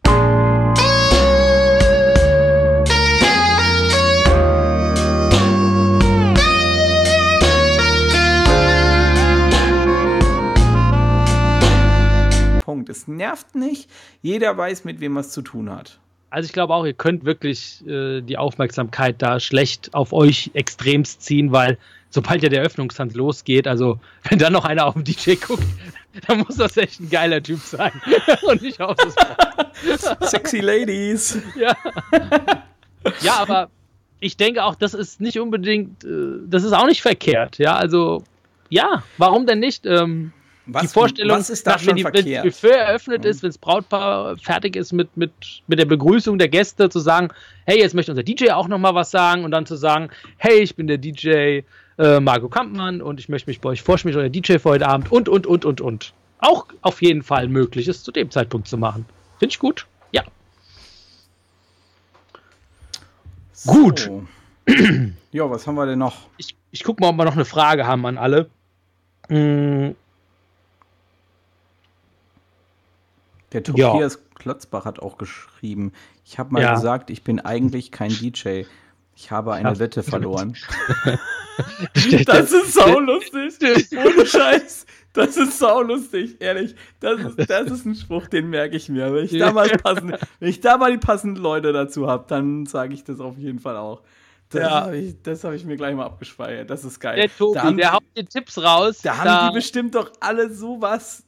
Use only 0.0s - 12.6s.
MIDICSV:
0, 0, Header, 1, 7, 480
1, 0, Start_track
1, 0, Tempo, 700935
1, 37, Time_signature, 12, 3, 24, 8
1, 8632, End_track
2, 0, Start_track
2, 0, Title_t, "Harmonica"
2, 0, Program_c, 0, 22
2, 2935, Note_on_c, 0, 75, 98
2, 3708, Note_off_c, 0, 75, 0
2, 3708, Note_on_c, 0, 73, 98
2, 4100, Note_off_c, 0, 73, 0
2, 4125, Note_on_c, 0, 70, 88
2, 4355, Note_off_c, 0, 70, 0
2, 6277, Note_on_c, 0, 80, 85
2, 6389, Note_off_c, 0, 80, 0
2, 6403, Note_on_c, 0, 77, 71
2, 6525, Note_on_c, 0, 80, 71
2, 6536, Note_off_c, 0, 77, 0
2, 6647, Note_on_c, 0, 77, 75
2, 6657, Note_off_c, 0, 80, 0
2, 6752, Note_off_c, 0, 77, 0
2, 6756, Note_on_c, 0, 73, 74
2, 6883, Note_on_c, 0, 70, 69
2, 6893, Note_off_c, 0, 73, 0
2, 6992, Note_off_c, 0, 70, 0
2, 6996, Note_on_c, 0, 73, 76
2, 7122, Note_on_c, 0, 70, 68
2, 7132, Note_off_c, 0, 73, 0
2, 7240, Note_on_c, 0, 68, 76
2, 7250, Note_off_c, 0, 70, 0
2, 7363, Note_on_c, 0, 65, 67
2, 7373, Note_off_c, 0, 68, 0
2, 7471, Note_off_c, 0, 65, 0
2, 7479, Note_on_c, 0, 62, 99
2, 8632, Note_off_c, 0, 62, 0
2, 8632, End_track
3, 0, Start_track
3, 0, Title_t, "Lead electric guitar"
3, 0, Program_c, 1, 29
3, 539, Note_on_c, 1, 73, 85
3, 1942, Note_off_c, 1, 73, 0
3, 1987, Note_on_c, 1, 70, 75
3, 2206, Note_off_c, 1, 70, 0
3, 2218, Note_on_c, 1, 68, 69
3, 2442, Note_off_c, 1, 68, 0
3, 2457, Note_on_c, 1, 70, 70
3, 2681, Note_off_c, 1, 70, 0
3, 2691, Note_on_c, 1, 73, 75
3, 2918, Note_off_c, 1, 73, 0
3, 4367, Note_on_c, 1, 75, 91
3, 5061, Note_off_c, 1, 75, 0
3, 5091, Note_on_c, 1, 73, 76
3, 5318, Note_off_c, 1, 73, 0
3, 5333, Note_on_c, 1, 70, 64
3, 5559, Note_off_c, 1, 70, 0
3, 5575, Note_on_c, 1, 65, 95
3, 6978, Note_off_c, 1, 65, 0
3, 8632, End_track
4, 0, Start_track
4, 0, Title_t, "Grand piano"
4, 0, Program_c, 2, 0
4, 31, Note_on_c, 2, 62, 55
4, 45, Note_on_c, 2, 68, 51
4, 54, Note_on_c, 2, 84, 60
4, 2889, Note_off_c, 2, 62, 0
4, 2896, Note_off_c, 2, 68, 0
4, 2900, Note_off_c, 2, 84, 0
4, 2912, Note_on_c, 2, 65, 49
4, 2924, Note_on_c, 2, 67, 45
4, 2934, Note_on_c, 2, 73, 52
4, 5768, Note_off_c, 2, 65, 0
4, 5774, Note_off_c, 2, 67, 0
4, 5779, Note_off_c, 2, 73, 0
4, 5790, Note_on_c, 2, 62, 47
4, 5804, Note_on_c, 2, 68, 44
4, 5813, Note_on_c, 2, 72, 54
4, 8632, Note_off_c, 2, 62, 0
4, 8632, Note_off_c, 2, 68, 0
4, 8632, Note_off_c, 2, 72, 0
4, 8632, End_track
5, 0, Start_track
5, 0, Title_t, "Tonewheel organ"
5, 0, Program_c, 3, 16
5, 36, Note_on_c, 3, 58, 55
5, 37, Note_on_c, 3, 56, 55
5, 37, Note_on_c, 3, 62, 52
5, 40, Note_on_c, 3, 65, 59
5, 2891, Note_off_c, 3, 58, 0
5, 2892, Note_off_c, 3, 56, 0
5, 2892, Note_off_c, 3, 62, 0
5, 2893, Note_off_c, 3, 65, 0
5, 2918, Note_on_c, 3, 59, 53
5, 2920, Note_on_c, 3, 56, 50
5, 2922, Note_on_c, 3, 50, 53
5, 2925, Note_on_c, 3, 65, 50
5, 3159, Note_off_c, 3, 59, 0
5, 3160, Note_off_c, 3, 56, 0
5, 3161, Note_off_c, 3, 50, 0
5, 3162, Note_off_c, 3, 65, 0
5, 3165, Note_on_c, 3, 58, 55
5, 3165, Note_on_c, 3, 61, 61
5, 3167, Note_on_c, 3, 55, 59
5, 3170, Note_on_c, 3, 65, 64
5, 5775, Note_off_c, 3, 58, 0
5, 5775, Note_off_c, 3, 61, 0
5, 5776, Note_off_c, 3, 55, 0
5, 5778, Note_off_c, 3, 65, 0
5, 5800, Note_on_c, 3, 62, 53
5, 5801, Note_on_c, 3, 60, 58
5, 5803, Note_on_c, 3, 57, 54
5, 5804, Note_on_c, 3, 54, 53
5, 6035, Note_off_c, 3, 60, 0
5, 6036, Note_off_c, 3, 62, 0
5, 6040, Note_off_c, 3, 57, 0
5, 6041, Note_off_c, 3, 54, 0
5, 6043, Note_on_c, 3, 56, 61
5, 6043, Note_on_c, 3, 60, 59
5, 6045, Note_on_c, 3, 62, 57
5, 6045, Note_on_c, 3, 65, 58
5, 8632, Note_off_c, 3, 56, 0
5, 8632, Note_off_c, 3, 60, 0
5, 8632, Note_off_c, 3, 62, 0
5, 8632, Note_off_c, 3, 65, 0
5, 8632, End_track
6, 0, Start_track
6, 0, Title_t, "Upright bass"
6, 0, Program_c, 4, 32
6, 36, Note_on_c, 4, 34, 70
6, 735, Note_off_c, 4, 34, 0
6, 760, Note_on_c, 4, 36, 80
6, 1458, Note_off_c, 4, 36, 0
6, 1475, Note_on_c, 4, 38, 67
6, 2176, Note_off_c, 4, 38, 0
6, 2197, Note_on_c, 4, 41, 76
6, 2897, Note_off_c, 4, 41, 0
6, 2915, Note_on_c, 4, 39, 74
6, 3616, Note_off_c, 4, 39, 0
6, 3637, Note_on_c, 4, 43, 89
6, 4336, Note_off_c, 4, 43, 0
6, 4353, Note_on_c, 4, 41, 71
6, 5054, Note_off_c, 4, 41, 0
6, 5072, Note_on_c, 4, 39, 79
6, 5773, Note_off_c, 4, 39, 0
6, 5791, Note_on_c, 4, 38, 77
6, 6492, Note_off_c, 4, 38, 0
6, 6519, Note_on_c, 4, 36, 82
6, 7216, Note_off_c, 4, 36, 0
6, 7232, Note_on_c, 4, 34, 75
6, 7932, Note_off_c, 4, 34, 0
6, 7955, Note_on_c, 4, 32, 86
6, 8632, Note_off_c, 4, 32, 0
6, 8632, End_track
7, 0, Start_track
7, 0, Title_t, "Drums"
7, 36, Note_on_c, 9, 42, 72
7, 37, Note_on_c, 9, 36, 97
7, 105, Note_off_c, 9, 42, 0
7, 106, Note_off_c, 9, 36, 0
7, 518, Note_on_c, 9, 42, 51
7, 586, Note_off_c, 9, 42, 0
7, 757, Note_on_c, 9, 42, 71
7, 765, Note_on_c, 9, 38, 90
7, 825, Note_off_c, 9, 42, 0
7, 833, Note_off_c, 9, 38, 0
7, 1234, Note_on_c, 9, 42, 58
7, 1237, Note_on_c, 9, 36, 68
7, 1302, Note_off_c, 9, 42, 0
7, 1305, Note_off_c, 9, 36, 0
7, 1476, Note_on_c, 9, 42, 78
7, 1477, Note_on_c, 9, 36, 69
7, 1545, Note_off_c, 9, 36, 0
7, 1545, Note_off_c, 9, 42, 0
7, 1957, Note_on_c, 9, 42, 52
7, 2026, Note_off_c, 9, 42, 0
7, 2194, Note_on_c, 9, 42, 72
7, 2202, Note_on_c, 9, 38, 103
7, 2263, Note_off_c, 9, 42, 0
7, 2271, Note_off_c, 9, 38, 0
7, 2670, Note_on_c, 9, 42, 54
7, 2739, Note_off_c, 9, 42, 0
7, 2913, Note_on_c, 9, 42, 71
7, 2914, Note_on_c, 9, 36, 98
7, 2982, Note_off_c, 9, 42, 0
7, 2983, Note_off_c, 9, 36, 0
7, 3395, Note_on_c, 9, 42, 52
7, 3463, Note_off_c, 9, 42, 0
7, 3635, Note_on_c, 9, 42, 71
7, 3643, Note_on_c, 9, 38, 96
7, 3704, Note_off_c, 9, 42, 0
7, 3712, Note_off_c, 9, 38, 0
7, 4113, Note_on_c, 9, 36, 69
7, 4115, Note_on_c, 9, 42, 55
7, 4182, Note_off_c, 9, 36, 0
7, 4184, Note_off_c, 9, 42, 0
7, 4353, Note_on_c, 9, 36, 71
7, 4353, Note_on_c, 9, 42, 70
7, 4422, Note_off_c, 9, 36, 0
7, 4422, Note_off_c, 9, 42, 0
7, 4827, Note_on_c, 9, 42, 59
7, 4896, Note_off_c, 9, 42, 0
7, 5070, Note_on_c, 9, 42, 76
7, 5079, Note_on_c, 9, 38, 95
7, 5139, Note_off_c, 9, 42, 0
7, 5147, Note_off_c, 9, 38, 0
7, 5550, Note_on_c, 9, 42, 59
7, 5618, Note_off_c, 9, 42, 0
7, 5790, Note_on_c, 9, 42, 72
7, 5791, Note_on_c, 9, 36, 101
7, 5859, Note_off_c, 9, 36, 0
7, 5859, Note_off_c, 9, 42, 0
7, 6269, Note_on_c, 9, 42, 53
7, 6338, Note_off_c, 9, 42, 0
7, 6513, Note_on_c, 9, 42, 71
7, 6521, Note_on_c, 9, 38, 92
7, 6581, Note_off_c, 9, 42, 0
7, 6589, Note_off_c, 9, 38, 0
7, 6991, Note_on_c, 9, 36, 74
7, 6992, Note_on_c, 9, 42, 54
7, 7060, Note_off_c, 9, 36, 0
7, 7061, Note_off_c, 9, 42, 0
7, 7232, Note_on_c, 9, 36, 74
7, 7233, Note_on_c, 9, 42, 72
7, 7301, Note_off_c, 9, 36, 0
7, 7302, Note_off_c, 9, 42, 0
7, 7713, Note_on_c, 9, 42, 51
7, 7782, Note_off_c, 9, 42, 0
7, 7949, Note_on_c, 9, 42, 71
7, 7957, Note_on_c, 9, 38, 101
7, 8018, Note_off_c, 9, 42, 0
7, 8026, Note_off_c, 9, 38, 0
7, 8431, Note_on_c, 9, 42, 55
7, 8500, Note_off_c, 9, 42, 0
7, 8632, End_track
0, 0, End_of_file